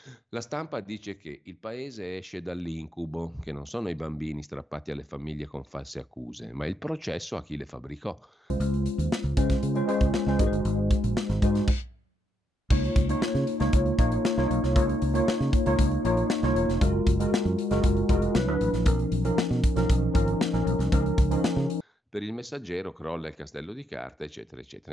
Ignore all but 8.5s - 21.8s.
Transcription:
Already playing: tine electric piano G#3 C#4 F4 C5
8.60 fingered electric bass C#2, closed hi-hat
8.74 closed hi-hat
8.86 closed hi-hat
8.98 fingered electric bass D#2, closed hi-hat
9.12 snare
9.24 fingered electric bass C#2, closed hi-hat
9.37 fingered electric bass C#3, tine electric piano G#3 C#4 F4 C5, kick, closed hi-hat
9.50 kick, snare, closed hi-hat
9.63 fingered electric bass C#3, closed hi-hat
9.75 tine electric piano G#3 C#4 F4 C5, closed hi-hat
9.88 tine electric piano G#3 C#4 F4 C5, closed hi-hat
10.00 fingered electric bass C#2, kick, closed hi-hat
10.14 snare
10.26 fingered electric bass C#2, tine electric piano G#3 C#4 F4 C5, snare
10.39 fingered electric bass G#1, tine electric piano G#3 D#4 F#4 A#4, kick, closed hi-hat
10.46 tine electric piano C5
10.52 fingered electric bass G1, closed hi-hat
10.65 fingered electric bass G#1, closed hi-hat
10.91 kick, closed hi-hat
11.04 fingered electric bass A#1, closed hi-hat
11.17 snare
11.29 fingered electric bass G#1, snare, closed hi-hat
11.42 fingered electric bass G#2, tine electric piano G#3 D#4 F#4 C5, kick, closed hi-hat
11.55 snare, closed hi-hat
11.68 kick, crash
12.70 fingered electric bass C#2, tine electric piano A#3 D#4 F4 C#5, kick, crash
12.84 closed hi-hat
12.96 fingered electric bass C#2, kick, closed hi-hat
13.09 tine electric piano A#3 D#4 F4 C#5, closed hi-hat
13.21 muted fingered electric bass stroke, snare
13.35 fingered electric bass C#3, snare, closed hi-hat
13.47 closed hi-hat
13.59 fingered electric bass C#2, tine electric piano A#3 D#4 F4 C#5, snare, closed hi-hat
13.73 fingered electric bass C#2, kick, closed hi-hat
13.86 closed hi-hat
13.98 fingered electric bass A#1, tine electric piano A#3 D#4 F4 C#5, kick, closed hi-hat
14.12 closed hi-hat
14.25 snare
14.37 fingered electric bass C2, tine electric piano A#3 D#4 F4 C#5, snare
14.50 fingered electric bass B1, closed hi-hat
14.63 fingered electric bass C2, snare, closed hi-hat
14.75 fingered electric bass C#2, tine electric piano A#3 D#4 F4 C#5, kick, closed hi-hat
14.89 closed hi-hat
15.02 fingered electric bass C#2, closed hi-hat
15.14 tine electric piano A#3 D#4 F4 C#5, closed hi-hat
15.28 muted fingered electric bass stroke, snare
15.40 fingered electric bass C#3, snare, closed hi-hat
15.53 kick, closed hi-hat
15.66 fingered electric bass C#2, tine electric piano A#3 D#4 F4 C#5, closed hi-hat
15.79 fingered electric bass C#2, kick, closed hi-hat
15.91 closed hi-hat
16.05 fingered electric bass A#1, tine electric piano A#3 D#4 F4 C#5, closed hi-hat
16.17 closed hi-hat
16.30 snare
16.43 fingered electric bass C2, tine electric piano A#3 D#4 F4 C#5, snare, closed hi-hat
16.55 fingered electric bass E1, closed hi-hat
16.69 fingered electric bass F1, snare, closed hi-hat
16.81 fingered electric bass F#1, tine electric piano G#3 F4 F#4 A#4, kick, closed hi-hat
17.07 fingered electric bass F#1, kick, closed hi-hat
17.20 tine electric piano G#3 F4 F#4 A#4, closed hi-hat
17.32 muted fingered electric bass stroke, snare
17.45 fingered electric bass F#2, closed hi-hat
17.59 closed hi-hat
17.71 fingered electric bass F#1, tine electric piano G#3 F4 F#4 A#4, snare, closed hi-hat
17.83 fingered electric bass F#1, kick, closed hi-hat
17.97 closed hi-hat
18.09 fingered electric bass F1, tine electric piano G#3 F4 F#4 A#4, kick, closed hi-hat
18.22 closed hi-hat
18.35 fingered electric bass C2, tine electric piano F#3 D4 E4 B4, snare
18.47 fingered electric bass D2, tine electric piano F#3 D4 E4 B4
18.61 fingered electric bass A1, closed hi-hat
18.73 fingered electric bass A#1, snare, closed hi-hat
18.85 fingered electric bass B1, tine electric piano F3 C#4 D#4 A#4, kick, closed hi-hat
18.99 closed hi-hat
19.12 fingered electric bass B1, closed hi-hat
19.24 tine electric piano F3 C#4 D#4 A#4, closed hi-hat
19.38 muted fingered electric bass stroke, snare
19.51 fingered electric bass B2, snare, closed hi-hat
19.64 kick, closed hi-hat
19.75 fingered electric bass B1, tine electric piano F3 C#4 D#4 A#4, snare, closed hi-hat
19.90 fingered electric bass B1, kick, closed hi-hat
20.14 fingered electric bass G#1, tine electric piano F3 C#4 D#4 A#4, kick, closed hi-hat
20.28 closed hi-hat
20.41 snare
20.53 fingered electric bass A#1, tine electric piano F3 C#4 D#4 A#4, snare, closed hi-hat
20.66 fingered electric bass B1, closed hi-hat
20.79 fingered electric bass C2, snare, closed hi-hat
20.92 fingered electric bass C#2, tine electric piano F3 C#4 D#4 A#4, kick, closed hi-hat
21.06 closed hi-hat
21.18 fingered electric bass C#2, kick, closed hi-hat
21.30 tine electric piano F3 C#4 D#4 A#4, closed hi-hat
21.44 muted fingered electric bass stroke, snare
21.56 fingered electric bass C#3, snare
21.70 closed hi-hat

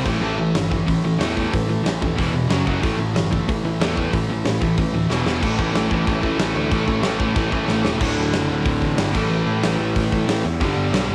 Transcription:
0.05 picked electric bass A1, distorted electric guitar A2 E3 A3, kick, crash
0.21 picked electric bass A1, distorted electric guitar A2 E3 A3
0.38 picked electric bass A1, distorted electric guitar A2 E3
0.55 picked electric bass G1, distorted electric guitar A2 E3, snare, open hi-hat
0.70 distorted electric guitar A2 E3 A3, kick
0.88 picked electric bass A1, distorted electric guitar A2 E3, kick, open hi-hat
1.03 picked electric bass A1, distorted electric guitar A2 E3
1.19 picked electric bass E2, distorted electric guitar A2 E3 A3, snare, open hi-hat
1.37 distorted electric guitar A2 E3 A3, kick
1.53 picked electric bass A1, distorted electric guitar A2 E3 A3, kick, open hi-hat
1.67 picked electric bass A1, distorted electric guitar A2 E3
1.83 picked electric bass A1, distorted electric guitar A2 E3, snare, open hi-hat
2.02 picked electric bass D#1, distorted electric guitar A2 E3 A3, kick
2.17 picked electric bass E1, distorted electric guitar E2 B2 E3, kick, open hi-hat
2.32 picked electric bass E1, distorted electric guitar E2 B2
2.48 picked electric bass F#1, distorted electric guitar F#2 C#3 F#3, snare, open hi-hat
2.66 picked electric bass F#1, distorted electric guitar F#2 C#3 F#3, kick
2.82 picked electric bass A1, distorted electric guitar A2 E3 A3, kick, open hi-hat
2.97 picked electric bass A1, distorted electric guitar A2 E3
3.14 picked electric bass G1, distorted electric guitar A2 E3, snare, open hi-hat
3.31 distorted electric guitar A2 E3 A3, kick
3.48 picked electric bass A1, distorted electric guitar A2 E3, kick, open hi-hat
3.63 picked electric bass A1, distorted electric guitar A2 E3
3.80 picked electric bass E2, distorted electric guitar A2 E3 A3, snare, open hi-hat
3.96 distorted electric guitar A2 E3 A3, kick
4.13 picked electric bass A1, distorted electric guitar A2 E3 A3, kick, open hi-hat
4.29 picked electric bass A1, distorted electric guitar A2 E3
4.45 picked electric bass A1, distorted electric guitar A2 E3, snare, open hi-hat
4.61 picked electric bass A1, distorted electric guitar A2 E3 A3, kick
4.78 picked electric bass A1, distorted electric guitar A2 E3, kick, open hi-hat
4.93 picked electric bass D1, distorted electric guitar A2 E3
5.10 picked electric bass E1, distorted electric guitar E2 B2 E3, snare
5.26 picked electric bass E1, distorted electric guitar E2 B2 E3, snare
5.42 picked electric bass A1, distorted electric guitar A2 E3 A3, kick, crash
5.59 picked electric bass A1, distorted electric guitar A2 E3 A3, kick
5.73 picked electric bass A1, distorted electric guitar A2 E3 A3, snare, crash
5.91 picked electric bass A1, distorted electric guitar A2 E3 A3, kick
6.06 picked electric bass A1, distorted electric guitar A2 E3 A3, kick, crash
6.22 picked electric bass A1, distorted electric guitar A2 E3 A3, kick
6.39 picked electric bass A1, distorted electric guitar A2 E3 A3, snare, crash
6.55 picked electric bass D2, distorted electric guitar A2 E3 A3
6.71 picked electric bass A1, distorted electric guitar A2 E3 A3, kick, crash
6.88 picked electric bass A1, distorted electric guitar A2 E3 A3, kick
7.03 picked electric bass A1, distorted electric guitar A2 E3 A3, snare, crash
7.20 picked electric bass A1, distorted electric guitar A2 E3 A3, kick
7.36 picked electric bass A1, distorted electric guitar A2 E3 A3, kick, crash
7.52 picked electric bass A1, distorted electric guitar A2 E3 A3, kick
7.68 picked electric bass A1, distorted electric guitar A2 E3 A3, snare
7.84 picked electric bass E1, distorted electric guitar A2 E3 A3, snare
8.00 picked electric bass D1, distorted electric guitar D2 A2 D3, kick, crash
8.18 picked electric bass D1
8.33 picked electric bass F#1, snare, open hi-hat
8.48 picked electric bass D1, distorted electric guitar D2 A2 D3
8.65 picked electric bass D1, kick, open hi-hat
8.81 picked electric bass A1, kick
8.97 picked electric bass G1, distorted electric guitar D2 A2 D3, snare, open hi-hat
9.14 picked electric bass A1, distorted electric guitar A2 E3 A3, kick, crash
9.30 picked electric bass A1
9.47 picked electric bass A2
9.62 picked electric bass A1, distorted electric guitar A2 E3 A3, snare, open hi-hat
9.79 picked electric bass A1
9.96 picked electric bass A1, kick, open hi-hat
10.11 picked electric bass A1, distorted electric guitar A2 E3 A3, kick
10.27 picked electric bass A1, distorted electric guitar A2 E3 A3, snare, open hi-hat
10.45 picked electric bass E2
10.60 picked electric bass G1, distorted electric guitar G2 D3 G3, kick, open hi-hat
10.77 picked electric bass G1
10.93 picked electric bass B1, snare, open hi-hat
11.08 picked electric bass G1, distorted electric guitar D3 G3

